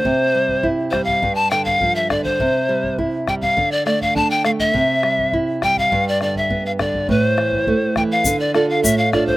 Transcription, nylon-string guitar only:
\new Staff \with { instrumentName = "Nylon-string guitar" } { \clef bass \time 2/4 \key c \major \tempo 4 = 102 c8 g8 e'8 g8 | g,8 d8 f8 d8 | c8 g8 e'8 g8 | d8 a8 d'8 a8 |
c8 g8 e'8 g8 | g,8 d8 b8 d8 | a,8 e8 a8 e8 | d8 <d' f' a'>8 a,8 <d' f' a'>8 | }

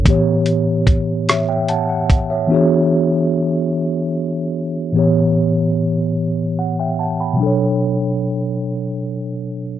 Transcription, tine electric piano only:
\new Staff \with { instrumentName = "Tine electric piano" } { \time 6/8 \key b \minor \tempo 4. = 49 << { r4. <cis'' e''>16 <e'' g''>16 <fis'' a''>16 fis''8 <cis'' e''>16~ | <cis'' e''>16 r2 r8. | r2 fis''16 <e'' g''>16 <fis'' a''>16 <g'' b''>16~ | <g'' b''>16 r2 r8. | } \\ { <a, e b g' cis''>2. | <e b d' fis' gis' cis''>2. | <a, e b g' cis''>2. | <b, fis d' a' cis''>2. | } >> }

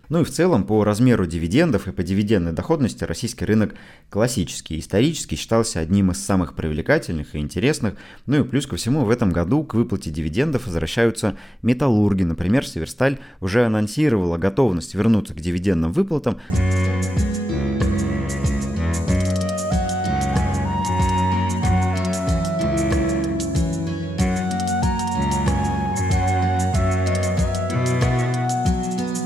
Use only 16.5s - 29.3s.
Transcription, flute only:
\new Staff \with { instrumentName = "Flute" } { \time 4/4 \key fis \mixolydian \tempo 4 = 94 r1 | dis''4 fis''4 gis''8 ais''4. | fis''8 e''2 r4. | fis''4 ais''4 gis''4 fis''4 |
e''8 dis''8 e''4 fis''4. r8 | }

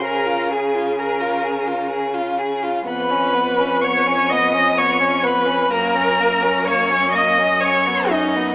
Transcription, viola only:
\new Staff \with { instrumentName = "Viola" } { \time 3/4 \key des \major \tempo 4 = 63 bes'8 aes'8 bes'4 r4 | \key fis \major b'4 cis''8 dis''8 cis''8 b'8 | ais'4 cis''8 dis''8 cis''8 dis'8 | }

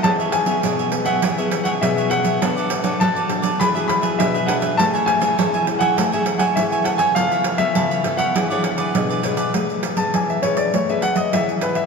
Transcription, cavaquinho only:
\new Staff \with { instrumentName = "Cavaquinho" } { \time 4/4 \key e \mixolydian \tempo 4 = 101 <e' gis' cis'' e''>16 <gis' cis'' e''>8 <gis' cis'' e''>16 <e' gis' cis'' e''>16 <gis' cis'' e''>16 r16 <gis' cis'' e''>16 <e' gis' cis'' e''>16 <gis' cis'' e''>16 r16 <gis' cis'' e''>8 <gis' cis'' e''>16 <e' gis' cis'' e''>16 <gis' cis'' e''>16 | <d' a' b' d''>16 <a' b' d''>8 <a' b' d''>16 <d' a' b' d''>16 <a' b' d''>16 r16 <a' b' d''>16 <d' gis' b' e''>16 <gis' b' e''>16 r16 <gis' b' e''>8 <gis' b' e''>16 <d' gis' b' e''>16 <gis' b' e''>16 | <a' cis'' e'' gis''>16 <cis'' e'' gis''>8 <cis'' e'' gis''>16 <a' cis'' e'' gis''>16 <cis'' e'' gis''>16 r16 <cis'' e'' gis''>16 <a' cis'' e'' gis''>16 <cis'' e'' gis''>16 r16 <cis'' e'' gis''>8 <cis'' e'' gis''>16 <a' cis'' e'' gis''>16 <cis'' e'' gis''>16 | <a' cis'' eis'' b''>16 <cis'' eis'' b''>8 <cis'' eis'' b''>16 <a' cis'' eis'' b''>16 <cis'' eis'' b''>16 r16 <cis'' eis'' b''>16 <e' gis' b' d''>16 <gis' b' d''>16 r16 <gis' b' d''>8 <gis' b' d''>16 <e' gis' b' d''>16 <gis' b' d''>16 |
\key a \major r1 | }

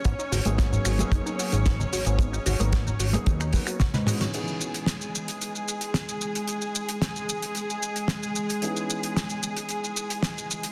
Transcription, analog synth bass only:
\new Staff \with { instrumentName = "Analog synth bass" } { \clef bass \time 4/4 \key cis \dorian \tempo 4 = 112 gis,,16 r16 gis,,16 gis,,8 r16 gis,,16 r16 fis,,16 r8 gis,,8 r16 gis,,16 gis,,16~ | gis,,16 r16 gis,,16 gis,,8 r16 gis,,16 r16 dis,8 r8. gis,8 r16 | r1 | r1 |
r1 | }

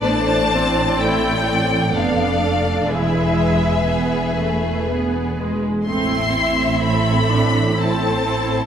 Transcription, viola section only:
\new Staff \with { instrumentName = "Viola section" } { \time 3/4 \key a \minor \tempo 4 = 63 << { d'4 e'8 c'8 d'4 | e'4 b8 a8 b8 gis8 | c'4 e'8 d'8 e'8 e'8 | } \\ { a8 c'4. b8 a8 | gis4 r2 | a8 c'4. c'4 | } >> }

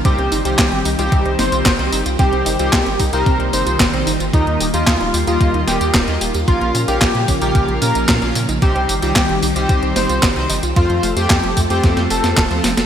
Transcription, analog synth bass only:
\new Staff \with { instrumentName = "Analog synth bass" } { \clef bass \time 4/4 \key c \phrygian \tempo 4 = 112 c,16 c,16 g,,16 c,16 c,16 g,,16 c,16 c,16 c,16 c,16 g,,16 c,16 g,,16 c,16 g,,16 c,16 | c,16 c,16 g,,16 c,16 c,16 g,,16 c,16 c,16 c,16 c,16 g,,16 c,16 g,,16 bes,,16 g,,16 g,,16 | ees,16 ees,16 ees,,16 ees,16 ees,16 ees,,16 ees,16 ees,16 ees,16 ees,16 ees,,16 ees,16 ees,,16 ees,16 ees,,16 ees,16 | bes,,16 bes,,16 bes,16 bes,,16 bes,,16 bes,16 bes,,16 bes,,16 bes,,16 bes,,16 bes,16 bes,,16 bes,16 bes,,16 bes,16 bes,,16 |
c,16 c,16 g,,16 c,16 c,16 g,,16 c,16 c,16 c,16 c,16 g,,16 c,16 g,,16 c,16 g,,16 c,16 | f,16 f,16 f,,16 f,16 f,16 f,,16 f,16 f,16 f,16 f,16 f,,16 f,16 f,,16 ees,16 f,,16 f,,16 | }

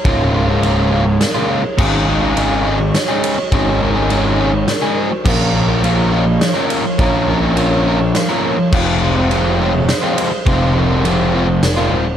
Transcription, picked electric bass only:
\new Staff \with { instrumentName = "Picked electric bass" } { \clef bass \time 3/4 \key bes \minor \tempo 4 = 104 des,,2 r4 | aes,,2 r4 | aes,,2 r4 | bes,,2 r4 |
bes,,2 r4 | f,,2 r4 | f,,2 f,,8 ees,,8 | }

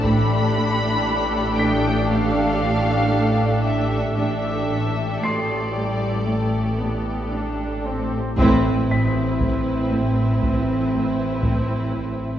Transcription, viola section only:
\new Staff \with { instrumentName = "Viola section" } { \time 4/4 \key a \minor \tempo 4 = 58 <a d'>1 | <a d'>4 a8 g8 a8 b8 d'8 c'8 | c'1 | }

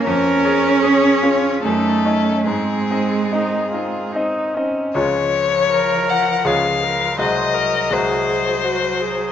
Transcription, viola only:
\new Staff \with { instrumentName = "Viola" } { \time 3/4 \key des \major \tempo 4 = 78 bes'4 aes'8 f'8 ees'8 des'8 | c'4 ees'8 f'8 ees'8 des'8 | r4 bes'4 aes'8 bes'8 | c''8 bes'8 aes'4 ges'8 aes'8 | }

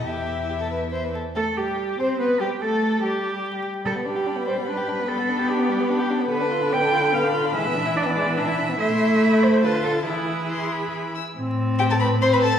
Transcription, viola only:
\new Staff \with { instrumentName = "Viola" } { \time 3/4 \key g \major \tempo 4 = 144 e'2~ e'8 r8 | a8 g4 c'8 b8 g8 | a4 g4. r8 | g2. |
b2. | \key a \minor d2. | e2. | a2 d4 |
e2~ e8 r8 | c'2 c'4 | }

